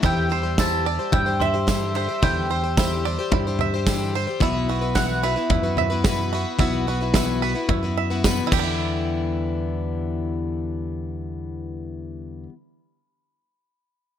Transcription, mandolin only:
0.06 0.59 G5 medium
0.60 1.13 A5 loud
1.13 1.41 G5 loud
1.42 1.94 E5 loud
1.95 2.20 E5 medium
2.23 3.01 G5 medium
4.43 4.98 E5 loud
4.95 5.21 F#5 loud
5.24 8.21 E5 loud

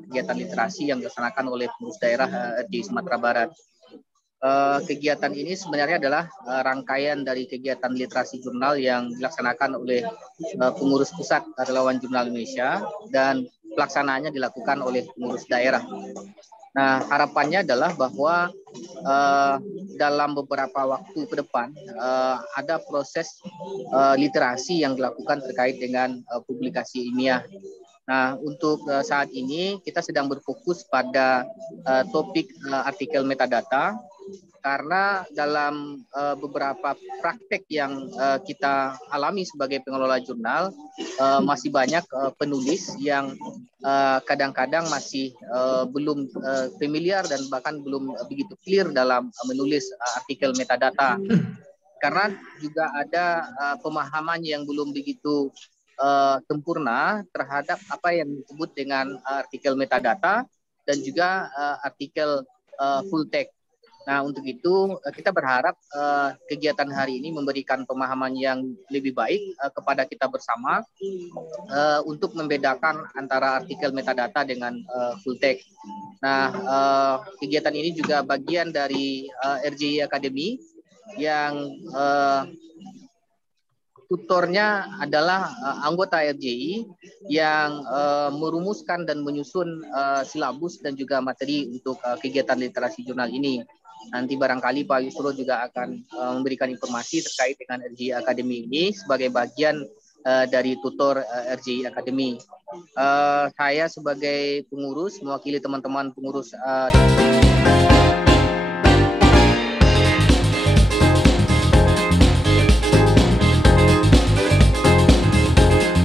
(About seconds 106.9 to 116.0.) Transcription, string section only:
106.94 107.65 E4 medium
106.94 107.65 E5 medium
107.66 107.88 F4 medium
107.66 107.88 F5 medium
107.89 108.06 F4 loud
107.89 108.06 F5 medium
108.26 108.43 F4 medium
108.26 108.43 F5 loud
108.85 109.02 G4 medium
108.85 109.02 G5 medium
109.21 109.31 G4 loud
109.21 109.31 G5 loud
109.33 109.50 G#4 loud
109.33 109.50 G#5 loud

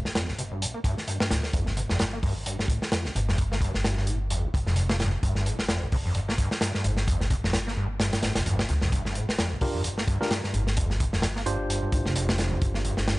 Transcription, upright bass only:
0.05 0.61 G1 medium
0.61 0.70 A#1 medium
1.31 1.47 D2 medium
1.53 1.83 G1 medium
1.90 2.75 G1 medium
3.15 3.67 G1 medium
3.74 4.48 G1 medium
4.54 4.62 G1 medium
4.67 5.18 F1 medium
5.23 5.52 G1 medium
5.59 6.44 G1 medium
6.85 7.37 G1 medium
7.44 8.18 G1 medium
8.23 8.32 G1 medium
8.36 8.45 F1 medium
8.46 8.62 G1 medium
8.69 8.78 D2 loud
8.82 8.89 C2 medium
8.92 9.21 G1 loud
9.28 10.14 G1 medium
10.54 11.06 G1 loud
11.13 11.87 G1 medium
11.92 12.01 G1 medium
12.05 12.56 F1 medium
12.62 12.91 G1 loud
12.97 13.19 G1 medium

